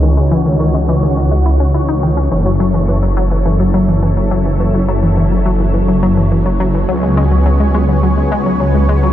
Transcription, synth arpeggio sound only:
\new Staff \with { instrumentName = "Synth arpeggio sound" } { \clef bass \time 4/4 \key fis \dorian \tempo 4 = 105 dis16 gis16 e16 dis16 dis16 gis16 e16 dis16 dis16 gis16 e'16 cis'16 e'16 dis'16 dis16 cis'16 | e16 fis16 fis16 e16 e16 fis16 fis16 e16 e16 fis16 fis16 e16 e16 fis16 fis16 e16 | e16 fis16 fis16 e16 e16 fis16 fis16 e16 e16 fis16 fis16 e16 e16 fis16 fis16 e16 | fis16 gis16 gis16 fis16 fis16 gis16 gis16 fis16 fis16 gis16 gis16 fis16 fis16 gis16 gis16 fis16 | }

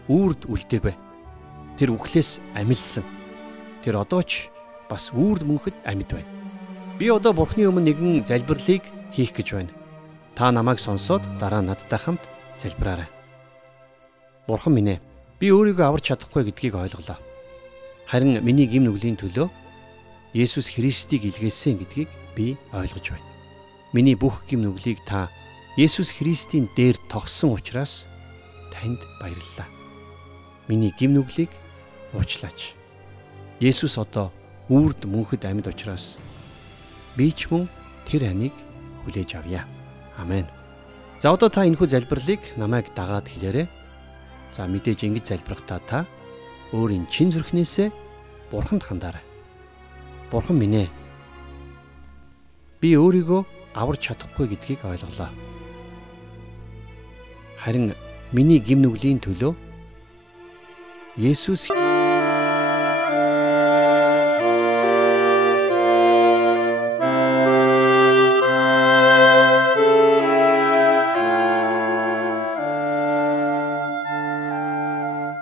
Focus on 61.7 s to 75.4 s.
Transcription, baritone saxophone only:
\new Staff \with { instrumentName = "Baritone saxophone" } { \clef bass \time 6/8 \key d \minor \tempo 4. = 44 d4. d4. | bes,4. bes,4. | c4. c4. | cis4. a,4. |
d4. d4. | }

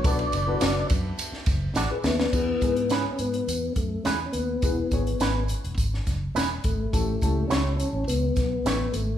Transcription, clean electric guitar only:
\new Staff \with { instrumentName = "Clean electric guitar" } { \time 4/4 \key e \mixolydian \tempo 4 = 104 r4 <d' fis' a' d''>8 r4. <d' fis' a' d''>8 r8 | r4 <b e' gis' b'>8 r4. <b e' gis' b'>8 r8 | r4 <b e' gis' b'>8 r4. <b e' gis' b'>8 r8 | r4 <a e' g' cis''>8 r4. <a e' g' cis''>8 r8 | }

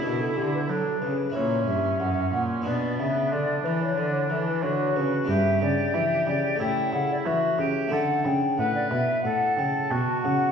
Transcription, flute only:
\new Staff \with { instrumentName = "Flute" } { \time 4/4 \key b \minor \tempo 4 = 91 fis'16 a'16 g'16 b'16 a'8 b'8 cis''8 e''8 fis''8. r16 | d''8 e''8 d''8 b'16 cis''16 d''16 cis''16 a'16 b'16 cis''8 b'8 | \key d \major e''8 d''8 e''8 d''8 g''8 fis''16 d''16 e''4 | fis''8 g''8 fis''16 d''16 e''8 fis''8 g''8 a''8 fis''8 | }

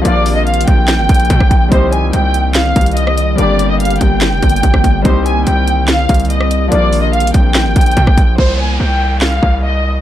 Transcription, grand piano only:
\new Staff \with { instrumentName = "Grand piano" } { \time 4/4 \key c \minor \tempo 4 = 144 <f bes d' f'>1 | <g c' ees' g'>1 | <g bes d' g'>1 | <g c' ees' g'>1 |
<f bes d' f'>1 | r1 | }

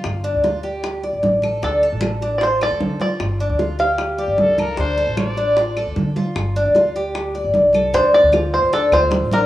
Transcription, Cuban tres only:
\new Staff \with { instrumentName = "Cuban tres" } { \time 4/4 \key d \minor \tempo 4 = 152 f'8 d'8 f'8 g'4 d''4 a'8 | d'8 a'4 d'8 f'8 a'4 f'8~ | f'8 d'8 f'8 g'4 d''4 a'8 | d'8 a'4 d'8 f'8 a'4 f'8~ |
f'8 d'8 f'8 g'4 d''4 a'8 | d'4 f'4 d'8 f'4 d'8 | }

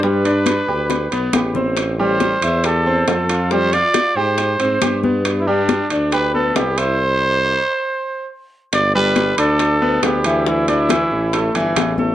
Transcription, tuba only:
\new Staff \with { instrumentName = "Tuba" } { \clef bass \time 4/4 \key g \mixolydian \tempo 4 = 138 g,4. d,4 b,,8 a,,4~ | a,,4. e,4. f,4~ | f,4 r8 aes,4 aes,8 g,4~ | g,4. d,4. c,4~ |
c,4. r2 r8 | g,,4. d,4. d,4~ | d,4. a,,4 g,,8 a,,4 | }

